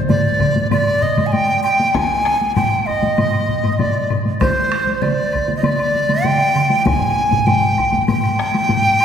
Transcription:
0.09 0.67 D5 medium
0.09 taiko low-mid loud
0.09 taiko mid loud
0.09 taiko high medium
0.09 high woodblock soft
0.40 taiko medium
0.40 taiko low-mid medium
0.40 taiko mid medium
0.40 taiko high soft
0.40 high woodblock soft
0.56 taiko high medium
0.71 1.04 D5 medium
0.71 taiko low-mid medium
0.71 taiko mid medium
0.71 taiko high medium
0.71 high woodblock medium
0.87 high woodblock soft
1.02 1.28 D#5 medium
1.02 taiko low-mid medium
1.02 taiko mid medium
1.17 taiko low-mid medium
1.17 taiko mid medium
1.17 taiko high medium
1.17 high woodblock soft
1.26 1.34 G#5 medium
1.32 1.63 G5 medium
1.32 taiko high medium
1.32 high woodblock soft
1.64 1.96 G5 medium
1.64 high woodblock medium
1.80 taiko high medium
1.94 2.55 G#5 medium
1.94 taiko rim medium
1.94 taiko medium
1.94 taiko high medium
1.94 high woodblock soft
2.25 taiko rim medium
2.41 taiko high soft
2.55 2.88 G5 medium
2.55 taiko low-mid medium
2.55 taiko high medium
2.55 high woodblock soft
2.86 3.73 D#5 medium
2.86 taiko medium
2.86 high woodblock soft
3.03 taiko low-mid medium
3.03 taiko high soft
3.18 taiko low-mid medium
3.18 taiko high medium
3.18 high woodblock medium
3.33 high woodblock soft
3.49 taiko low-mid medium
3.64 taiko low-mid medium
3.64 taiko high medium
3.64 high woodblock soft
3.73 3.80 D#5 medium
3.79 4.16 D5 medium
3.79 taiko low-mid loud
3.79 taiko high medium
3.79 high woodblock soft
4.10 taiko low-mid loud
4.10 high woodblock soft
4.25 taiko high medium
4.40 5.03 C5 medium
4.40 taiko rim medium
4.40 taiko medium
4.40 taiko high medium
4.40 high woodblock medium
4.72 taiko rim medium
4.87 taiko high soft
5.02 5.56 D5 medium
5.02 taiko mid medium
5.02 taiko high medium
5.02 high woodblock soft
5.33 taiko medium
5.33 high woodblock soft
5.48 taiko mid medium
5.48 taiko high medium
5.56 5.65 D#5 medium
5.63 6.26 D5 medium
5.63 taiko mid loud
5.63 taiko high medium
5.63 high woodblock medium
5.79 high woodblock soft
5.95 taiko mid medium
6.09 taiko mid medium
6.09 taiko high medium
6.09 high woodblock soft
6.25 6.87 G5 medium
6.25 taiko mid medium
6.25 taiko high medium
6.25 high woodblock soft
6.55 taiko mid loud
6.55 high woodblock soft
6.70 taiko high medium
6.85 7.48 G#5 medium
6.85 taiko loud
6.85 taiko high medium
6.85 high woodblock soft
7.01 taiko low-mid medium
7.31 taiko low-mid loud
7.31 taiko high soft
7.46 8.07 G5 medium
7.46 taiko low-mid loud
7.46 taiko high medium
7.46 high woodblock soft
7.78 taiko medium
7.78 high woodblock soft
7.92 taiko low-mid medium
7.92 taiko high medium
8.08 9.05 G5 medium
8.08 taiko low-mid loud
8.08 taiko high medium
8.08 high woodblock soft
8.24 high woodblock soft
8.39 taiko rim medium
8.54 taiko high medium
8.54 high woodblock soft
8.69 taiko low-mid loud
8.69 taiko high medium
8.69 high woodblock soft
9.00 high woodblock soft

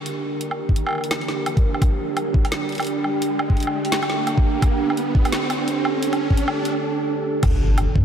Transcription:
0.00 7.39 D4 medium
0.00 7.39 G4 medium
0.00 1.81 A#4 medium
0.00 riser medium
0.06 closed hi-hat medium
0.41 closed hi-hat medium
0.51 low woodblock soft
0.69 kick medium
0.76 closed hi-hat medium
0.87 low woodblock medium
0.89 low woodblock medium
0.91 low woodblock soft
0.93 low woodblock soft
0.98 low woodblock soft
1.01 open hi-hat medium
1.01 low woodblock soft
1.11 snare loud
1.11 closed hi-hat medium
1.11 low woodblock soft
1.21 open hi-hat soft
1.28 snare medium
1.46 closed hi-hat medium
1.46 low woodblock medium
1.57 kick loud
1.57 closed hi-hat soft
1.74 low woodblock soft
1.82 4.62 G5 medium
1.82 kick loud
1.82 closed hi-hat medium
1.82 low woodblock soft
2.17 closed hi-hat medium
2.17 low woodblock medium
2.34 kick loud
2.45 open hi-hat medium
2.45 low woodblock medium
2.52 snare loud
2.52 closed hi-hat medium
2.69 open hi-hat soft
2.72 open hi-hat soft
2.75 open hi-hat soft
2.78 open hi-hat soft
2.78 low woodblock medium
2.80 open hi-hat soft
2.83 open hi-hat medium
2.85 closed hi-hat medium
2.85 open hi-hat medium
3.04 low woodblock soft
3.22 closed hi-hat medium
3.39 low woodblock medium
3.50 kick medium
3.57 closed hi-hat soft
3.60 closed hi-hat soft
3.63 closed hi-hat soft
3.67 low woodblock medium
3.85 open hi-hat medium
3.92 snare loud
3.92 closed hi-hat medium
4.03 open hi-hat soft
4.03 low woodblock medium
4.10 snare medium
4.27 closed hi-hat medium
4.27 low woodblock soft
4.38 kick loud
4.62 7.43 A4 medium
4.62 kick loud
4.62 closed hi-hat medium
4.62 low woodblock medium
4.90 low woodblock medium
4.97 closed hi-hat medium
5.15 kick loud
5.25 open hi-hat medium
5.25 low woodblock medium
5.32 snare loud
5.32 closed hi-hat medium
5.50 open hi-hat medium
5.50 low woodblock medium
5.68 closed hi-hat medium
5.85 low woodblock medium
6.03 closed hi-hat medium
6.13 closed hi-hat soft
6.13 low woodblock medium
6.30 kick medium
6.37 closed hi-hat medium
6.48 low woodblock medium
6.65 open hi-hat medium
7.43 7.87 G1 loud
7.43 8.04 D4 medium
7.43 8.04 G4 medium
7.43 8.04 G5 medium
7.43 kick loud
7.43 closed hi-hat medium
7.43 crash loud
7.43 impact medium
7.43 low woodblock medium
7.78 closed hi-hat medium
7.78 low woodblock medium
7.95 8.04 G2 loud
7.95 kick loud

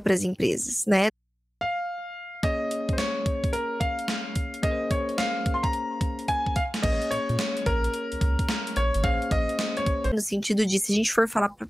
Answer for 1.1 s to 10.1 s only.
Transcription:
1.61 2.39 F5 medium
2.43 4.59 A#3 medium
2.43 4.60 C#4 medium
2.43 4.60 G#4 medium
2.43 4.60 C#5 medium
2.43 2.95 D#5 medium
2.43 kick loud
2.43 closed hi-hat medium
2.71 closed hi-hat medium
2.89 kick medium
2.89 closed hi-hat soft
2.93 2.98 C5 medium
2.98 3.49 C#5 medium
2.98 snare loud
2.98 closed hi-hat medium
3.26 kick medium
3.26 closed hi-hat medium
3.44 kick medium
3.44 closed hi-hat medium
3.53 3.79 A#4 medium
3.53 closed hi-hat medium
3.80 4.66 F5 medium
3.80 kick medium
3.80 closed hi-hat medium
3.99 closed hi-hat medium
4.08 snare loud
4.08 closed hi-hat medium
4.35 kick medium
4.35 closed hi-hat medium
4.54 closed hi-hat medium
4.62 6.52 A#3 medium
4.62 6.52 C#4 medium
4.62 6.52 G#4 medium
4.62 4.73 A#4 medium
4.62 4.89 D#5 medium
4.62 kick loud
4.62 closed hi-hat medium
4.71 6.56 C5 medium
4.91 5.19 C#5 medium
4.91 kick medium
4.91 closed hi-hat medium
5.09 closed hi-hat soft
5.18 5.56 F5 medium
5.18 snare loud
5.18 closed hi-hat medium
5.46 kick medium
5.46 closed hi-hat medium
5.54 5.64 C6 medium
5.63 6.52 A#5 medium
5.63 kick medium
5.63 closed hi-hat medium
5.73 closed hi-hat medium
6.01 kick medium
6.01 closed hi-hat medium
6.19 closed hi-hat medium
6.28 6.54 G#5 loud
6.28 kick medium
6.28 closed hi-hat medium
6.46 kick medium
6.56 6.62 F5 loud
6.56 kick medium
6.56 closed hi-hat medium
6.74 snare medium
6.74 closed hi-hat medium
6.83 6.98 A#1 loud
6.83 8.99 A#3 medium
6.83 9.00 C#4 medium
6.83 9.00 G#4 medium
6.83 6.93 B4 medium
6.83 7.11 D#5 loud
6.83 kick loud
6.83 closed hi-hat medium
6.83 crash medium
6.92 9.04 C#5 medium
7.02 closed hi-hat medium
7.11 7.19 A#2 soft
7.11 7.68 C#5 medium
7.11 closed hi-hat medium
7.29 7.37 A#2 loud
7.29 closed hi-hat soft
7.39 snare loud
7.39 closed hi-hat medium
7.57 closed hi-hat soft
7.66 7.88 A#1 medium
7.66 8.80 A#4 medium
7.66 kick medium
7.66 closed hi-hat medium
7.84 closed hi-hat medium
7.94 closed hi-hat medium
8.12 8.16 C#2 soft
8.12 closed hi-hat soft
8.21 8.35 C#2 medium
8.21 kick medium
8.21 closed hi-hat medium
8.39 kick medium
8.39 closed hi-hat medium
8.49 snare loud
8.49 closed hi-hat medium
8.67 closed hi-hat medium
8.76 8.91 A#1 medium
8.76 9.05 C#5 medium
8.76 closed hi-hat medium
8.94 9.02 G#1 medium
8.94 closed hi-hat medium
9.03 9.18 A#1 loud
9.03 10.12 A#3 medium
9.03 10.12 C#4 medium
9.03 10.12 G#4 medium
9.03 10.12 C5 medium
9.03 9.32 F5 loud
9.03 kick loud
9.03 closed hi-hat medium
9.22 closed hi-hat soft
9.31 9.45 A#1 medium
9.31 9.74 D#5 loud
9.31 kick loud
9.31 closed hi-hat medium
9.49 closed hi-hat soft
9.59 snare loud
9.59 closed hi-hat medium
9.77 10.05 C#5 medium
9.77 closed hi-hat medium
9.86 9.94 A#1 soft
9.86 kick medium
9.86 closed hi-hat medium
10.04 10.12 A#1 medium
10.04 10.12 C5 medium
10.04 closed hi-hat medium

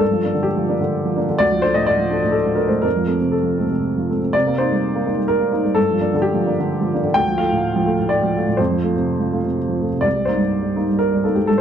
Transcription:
0.00 1.37 G2 soft
0.00 0.46 A4 medium
0.11 0.30 F3 soft
0.24 0.34 A#3 soft
0.24 0.35 D4 soft
0.34 0.72 D3 soft
0.43 1.15 G4 medium
0.56 0.76 F3 soft
0.69 0.80 A#3 soft
0.69 0.80 D4 soft
0.80 1.19 D3 soft
1.05 1.24 F3 soft
1.16 1.27 A#3 soft
1.16 1.27 D4 soft
1.29 1.41 D3 soft
1.39 2.80 D2 medium
1.39 1.63 D5 loud
1.52 1.71 F3 medium
1.62 1.74 A3 soft
1.62 1.75 D4 soft
1.62 1.75 C5 medium
1.74 2.14 A2 soft
1.74 1.87 D#5 medium
1.87 2.35 D5 medium
1.99 2.18 F3 medium
2.10 2.22 A3 soft
2.10 2.22 D4 medium
2.23 2.62 A2 soft
2.32 2.58 A4 medium
2.46 2.66 F3 soft
2.55 2.69 A3 soft
2.55 2.69 D4 soft
2.55 2.70 A#4 medium
2.68 2.83 A2 soft
2.68 2.83 C5 medium
2.82 4.29 F2 soft
2.82 3.33 A#4 medium
2.96 3.17 F3 soft
3.06 3.19 A3 soft
3.06 3.19 C4 soft
3.21 3.61 C3 soft
3.32 4.08 A4 medium
3.43 3.65 F3 soft
3.58 3.70 A3 soft
3.58 3.70 C4 soft
3.70 4.11 C3 soft
3.97 4.17 F3 soft
4.09 4.21 A3 soft
4.09 4.21 C4 soft
4.22 4.34 C3 soft
4.33 5.73 C3 medium
4.33 4.58 D5 medium
4.47 4.57 A#3 soft
4.58 4.69 A#3 soft
4.58 4.70 D#4 soft
4.58 5.30 C5 medium
4.72 5.09 G3 soft
4.95 5.04 A#3 soft
5.06 5.17 A#3 soft
5.06 5.17 D#4 soft
5.17 5.55 G3 soft
5.28 5.76 A#4 medium
5.40 5.51 A#3 soft
5.52 5.63 A#3 soft
5.52 5.64 D#4 soft
5.65 5.77 G3 soft
5.75 7.12 G2 medium
5.75 6.15 A4 medium
5.90 6.08 F3 soft
6.00 6.10 A#3 soft
6.00 6.11 D4 soft
6.13 6.49 D3 soft
6.13 6.23 A4 medium
6.22 6.92 G4 medium
6.34 6.53 F3 medium
6.46 6.57 A#3 soft
6.46 6.56 D4 medium
6.59 6.96 D3 soft
6.81 7.00 F3 soft
6.94 7.04 A#3 soft
6.94 7.04 D4 soft
7.04 7.16 D3 soft
7.14 8.54 D2 medium
7.14 7.39 G5 loud
7.28 7.46 F3 medium
7.38 7.49 A3 soft
7.38 7.50 F4 medium
7.38 8.10 F5 medium
7.52 7.89 A2 medium
7.76 7.94 F3 medium
7.86 7.97 A3 soft
7.86 7.97 F4 medium
8.00 8.37 A2 medium
8.09 8.58 D5 medium
8.23 8.42 F3 soft
8.37 8.47 A3 soft
8.37 8.46 F4 soft
8.48 8.59 A2 soft
8.57 10.02 F2 medium
8.57 9.56 C5 medium
8.71 8.90 F3 soft
8.83 8.94 A3 soft
8.83 8.94 F4 soft
8.97 9.36 C3 soft
9.19 9.39 F3 soft
9.32 9.43 A3 soft
9.32 9.44 F4 soft
9.44 9.83 C3 soft
9.68 9.88 F3 soft
9.81 9.92 A3 soft
9.81 9.92 F4 soft
9.92 10.05 C3 soft
10.01 11.43 C2 soft
10.01 10.27 D5 medium
10.16 10.36 G3 soft
10.25 10.39 A#3 soft
10.25 10.39 D#4 soft
10.25 10.98 C5 medium
10.37 10.77 G2 soft
10.62 10.82 G3 soft
10.76 10.87 A#3 soft
10.76 10.87 D#4 soft
10.90 11.27 G2 soft
10.99 11.23 A#4 medium
11.13 11.32 G3 soft
11.24 11.35 A#3 soft
11.24 11.35 D#4 soft
11.24 11.36 A4 medium
11.35 11.48 G2 soft
11.35 11.47 G4 soft
11.47 11.60 G2 medium
11.47 11.59 A4 medium

